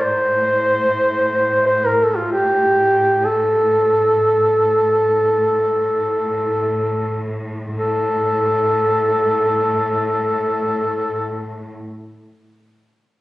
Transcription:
0.00 7.74 A2 soft
0.00 1.65 C5 loud
1.66 1.88 C5 medium
1.86 2.05 A#4 medium
2.03 2.18 A4 medium
2.16 2.30 F4 medium
2.32 3.26 G4 medium
3.25 7.27 A4 medium
7.76 11.73 A2 soft
7.76 11.75 A4 medium

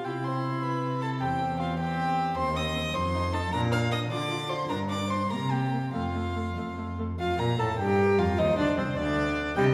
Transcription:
0.05 1.23 C3 medium
0.05 1.21 E4 medium
0.05 0.13 G4 medium
0.05 0.25 G5 medium
0.24 0.63 C5 medium
0.24 0.64 C6 medium
0.63 1.03 B4 medium
0.63 1.01 B5 medium
1.01 1.22 A4 medium
1.01 1.09 A5 medium
1.21 2.36 E2 medium
1.21 1.78 C4 medium
1.21 1.61 G4 medium
1.21 1.59 G5 medium
1.60 1.78 F4 medium
1.60 1.79 F5 medium
1.79 2.36 C4 medium
1.79 2.38 G4 medium
1.79 2.36 G5 medium
2.36 2.88 D#2 medium
2.36 2.45 C4 medium
2.36 2.55 C5 medium
2.36 2.58 C6 loud
2.56 2.64 C4 medium
2.56 2.95 D#5 medium
2.56 2.97 D#6 medium
2.76 2.83 C4 medium
2.94 3.46 F2 medium
2.94 3.03 D#4 medium
2.94 3.35 C5 medium
2.94 3.35 C6 loud
3.14 3.22 D#4 medium
3.33 3.41 D#4 medium
3.33 3.54 A4 medium
3.33 3.52 A5 medium
3.52 4.04 A#2 medium
3.52 3.61 D4 medium
3.52 3.73 A#4 medium
3.52 3.60 A#5 loud
3.72 3.80 D4 medium
3.72 3.91 F5 medium
3.72 3.80 F6 medium
3.91 4.00 D4 medium
3.91 3.99 D#5 medium
3.91 3.99 D#6 medium
4.10 4.62 D3 medium
4.10 4.19 F4 medium
4.10 4.51 D5 medium
4.10 4.51 D6 medium
4.31 4.39 F4 medium
4.49 4.58 F4 medium
4.49 4.71 C5 medium
4.49 4.69 C6 medium
4.69 5.23 G2 medium
4.69 4.78 D4 medium
4.69 4.89 A#4 medium
4.69 4.77 A#5 medium
4.90 4.98 D4 medium
4.90 5.09 D5 medium
4.90 5.12 D6 medium
5.10 5.18 D4 soft
5.10 5.30 C5 medium
5.10 5.32 C6 medium
5.30 5.86 C3 medium
5.30 5.38 A#3 medium
5.30 5.51 A#4 medium
5.30 5.53 A#5 medium
5.51 5.59 A#3 soft
5.51 5.93 G4 medium
5.51 5.93 G5 medium
5.73 5.81 A#3 soft
5.93 6.49 F2 medium
5.93 6.02 A3 soft
5.93 6.96 F4 medium
5.93 6.96 F5 medium
6.15 6.23 A3 soft
6.36 6.44 A3 soft
6.57 7.12 F2 medium
6.57 6.65 A3 soft
6.78 6.86 A3 soft
6.99 7.07 A3 soft
7.19 7.38 F2 medium
7.19 7.38 F4 medium
7.19 7.40 F5 medium
7.39 7.59 A#2 medium
7.39 7.58 A#4 medium
7.39 7.61 A#5 medium
7.59 7.79 A2 medium
7.59 7.67 A4 medium
7.59 7.78 A5 medium
7.79 8.18 G2 medium
7.79 8.20 G4 medium
7.79 8.40 A#4 medium
7.79 8.20 G5 medium
8.19 8.38 F2 medium
8.19 8.40 F4 medium
8.19 8.40 F5 medium
8.39 8.47 D#2 medium
8.39 8.57 D#4 medium
8.39 8.98 C5 medium
8.39 8.58 D#5 loud
8.58 8.66 D2 medium
8.58 8.79 D4 medium
8.58 8.77 D5 medium
8.78 8.86 C2 medium
8.78 8.97 C4 medium
8.78 8.97 C5 medium
8.97 9.55 D2 medium
8.97 9.55 D4 medium
8.97 9.56 D5 medium
8.97 9.55 D5 medium
9.56 9.65 C3 medium
9.56 9.73 G3 medium
9.56 9.73 D#5 loud
9.56 9.64 G5 loud

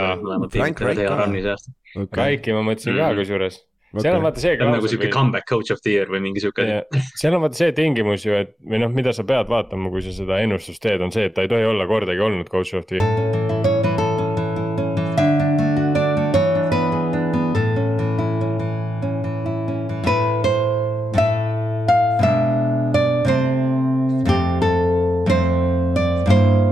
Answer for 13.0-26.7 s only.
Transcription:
13.00 15.15 A2 medium
13.00 13.64 A4 medium
13.17 13.64 C#4 soft
13.33 13.82 E3 medium
13.49 14.55 E4 medium
13.64 14.17 C#4 soft
13.64 13.83 C#5 medium
13.83 14.36 E3 soft
13.83 13.98 B4 medium
13.98 15.14 A4 medium
14.18 14.76 C#4 medium
14.37 14.96 E3 medium
14.56 15.19 E4 medium
14.78 15.19 C#4 medium
14.97 15.18 E3 medium
15.17 16.30 D3 medium
15.17 15.92 E5 loud
15.40 15.94 D4 medium
15.58 16.16 A3 medium
15.77 16.34 F#4 medium
15.95 16.34 D4 medium
15.95 16.32 D5 medium
16.17 16.35 A3 medium
16.34 17.53 E3 medium
16.34 16.71 C#5 loud
16.55 17.12 D4 soft
16.72 17.32 B3 medium
16.72 17.52 B4 medium
16.92 17.54 G#4 medium
17.13 17.56 D4 soft
17.33 17.55 B3 soft
17.55 20.02 A2 medium
17.55 19.64 A4 medium
17.76 18.40 C#4 soft
17.99 18.58 E3 soft
18.19 19.45 E4 soft
18.41 19.01 C#4 soft
18.59 19.23 E3 soft
19.02 19.67 C#4 soft
19.24 19.88 E3 soft
19.46 20.05 E4 soft
19.68 20.06 C#4 soft
19.89 20.09 E3 soft
20.04 21.11 A2 medium
20.04 21.12 A3 medium
20.04 21.13 E4 medium
20.04 20.43 B4 loud
20.44 21.14 C5 medium
21.14 22.20 A2 medium
21.14 22.21 A3 medium
21.14 22.22 E4 medium
21.18 21.87 E5 loud
21.88 22.23 F5 medium
22.19 23.22 B2 medium
22.19 23.23 G#3 medium
22.19 23.24 D4 medium
22.23 22.90 E5 loud
22.94 23.27 D5 loud
23.25 24.25 C3 medium
23.25 24.25 A3 medium
23.25 24.26 C4 medium
23.25 24.26 C5 loud
24.25 25.24 F2 medium
24.25 25.25 A3 medium
24.25 25.25 C4 medium
24.25 24.61 G4 loud
24.62 25.26 A4 medium
25.26 26.25 F2 medium
25.26 26.25 A3 medium
25.26 26.27 C4 medium
25.26 25.93 C5 loud
25.96 26.28 D5 loud
26.26 26.72 G2 medium
26.26 26.72 A#3 medium
26.26 26.72 E4 medium
26.30 26.72 C5 loud

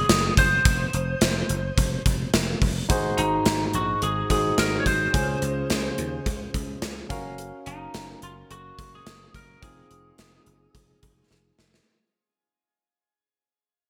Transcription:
0.00 0.34 G#4 medium
0.09 0.30 F#1 loud
0.09 snare loud
0.09 closed hi-hat medium
0.37 0.58 F#1 medium
0.37 2.02 C5 medium
0.37 kick medium
0.37 closed hi-hat medium
0.65 0.86 F1 loud
0.65 kick loud
0.65 closed hi-hat medium
0.93 1.14 F1 medium
0.93 closed hi-hat medium
1.21 1.42 F1 medium
1.21 snare loud
1.21 closed hi-hat medium
1.49 1.70 F#1 medium
1.49 closed hi-hat medium
1.78 1.98 F1 loud
1.78 kick medium
1.78 closed hi-hat medium
2.06 2.26 F1 loud
2.06 kick medium
2.06 closed hi-hat medium
2.34 2.54 F1 medium
2.34 snare loud
2.34 closed hi-hat medium
2.62 2.82 F1 medium
2.62 kick medium
2.62 open hi-hat medium
2.89 3.10 G#1 medium
2.89 3.70 G#2 medium
2.89 4.27 D#4 medium
2.89 4.27 F#4 medium
2.89 4.27 G#4 medium
2.89 4.28 C5 medium
2.89 kick loud
2.89 closed hi-hat medium
2.89 cowbell medium
3.18 3.38 G#1 medium
3.18 3.76 D#4 medium
3.18 closed hi-hat medium
3.46 3.66 G#1 medium
3.46 snare loud
3.46 closed hi-hat medium
3.46 cowbell medium
3.74 3.94 A#1 medium
3.74 4.03 F#4 medium
3.74 closed hi-hat medium
4.02 4.22 G#1 loud
4.02 4.29 G#4 medium
4.02 closed hi-hat medium
4.02 cowbell medium
4.29 4.50 G#1 medium
4.29 5.14 D#4 medium
4.29 5.14 F#4 soft
4.29 5.14 G#4 soft
4.29 4.59 G#4 medium
4.29 5.14 C5 medium
4.29 kick medium
4.29 closed hi-hat medium
4.29 cowbell medium
4.58 4.78 G#1 loud
4.58 4.80 A#4 medium
4.58 snare loud
4.58 closed hi-hat medium
4.58 cowbell medium
4.80 4.86 C#5 medium
4.86 5.06 G#1 medium
4.86 6.51 C5 medium
4.86 kick medium
4.86 closed hi-hat medium
5.13 5.34 C#2 loud
5.13 5.94 C#3 medium
5.13 7.06 C#4 medium
5.13 7.06 F4 medium
5.13 7.07 G#4 medium
5.13 7.07 C5 medium
5.13 kick loud
5.13 closed hi-hat medium
5.13 cowbell medium
5.42 5.62 C#2 medium
5.42 closed hi-hat medium
5.70 5.90 C#2 medium
5.70 snare loud
5.70 closed hi-hat medium
5.70 cowbell medium
5.98 6.18 D#2 medium
5.98 closed hi-hat medium
6.26 6.46 C#2 loud
6.26 kick medium
6.26 closed hi-hat medium
6.26 cowbell medium
6.54 6.75 C#2 medium
6.54 kick medium
6.54 closed hi-hat medium
6.54 cowbell medium
6.82 7.03 C#2 loud
6.82 snare loud
6.82 closed hi-hat medium
6.82 cowbell medium
7.09 7.51 F#1 medium
7.09 9.30 C#4 medium
7.09 9.31 F#4 medium
7.09 9.31 A#4 medium
7.09 9.30 F5 medium
7.09 kick medium
7.09 closed hi-hat medium
7.38 closed hi-hat medium
7.38 cowbell medium
7.66 7.87 F#1 medium
7.66 8.19 D#4 medium
7.66 closed hi-hat medium
7.94 8.15 F#1 loud
7.94 snare loud
7.94 closed hi-hat medium
7.94 cowbell medium
8.22 8.43 F#1 medium
8.22 8.31 F4 medium
8.22 closed hi-hat medium
8.50 8.71 F#1 medium
8.50 8.91 F#4 medium
8.50 closed hi-hat medium
8.50 cowbell medium
8.79 8.99 F#1 medium
8.79 kick medium
8.79 closed hi-hat medium
8.79 cowbell medium
8.95 9.36 G#4 medium
9.06 9.27 F#1 loud
9.06 snare loud
9.06 closed hi-hat medium
9.06 cowbell medium
9.34 9.55 F#1 medium
9.34 9.61 A#4 medium
9.34 kick medium
9.34 closed hi-hat medium
9.61 9.83 F1 medium
9.61 11.82 C4 medium
9.61 11.83 D#4 medium
9.61 11.83 F4 medium
9.61 11.27 G#4 medium
9.61 11.84 G#4 medium
9.61 kick loud
9.61 closed hi-hat medium
9.61 cowbell medium
9.91 10.11 F1 medium
9.91 closed hi-hat medium
10.18 10.39 F1 medium
10.18 snare loud
10.18 closed hi-hat medium
10.18 cowbell medium
10.46 10.67 F#1 medium
10.46 closed hi-hat medium
10.75 10.95 F1 loud
10.75 kick medium
10.75 closed hi-hat medium
10.75 cowbell medium
11.03 11.23 F1 medium
11.03 kick medium
11.03 closed hi-hat medium
11.03 cowbell medium
11.31 11.51 F1 medium
11.31 snare medium
11.31 cowbell medium
11.59 11.79 F1 medium
11.59 snare medium
11.74 snare medium

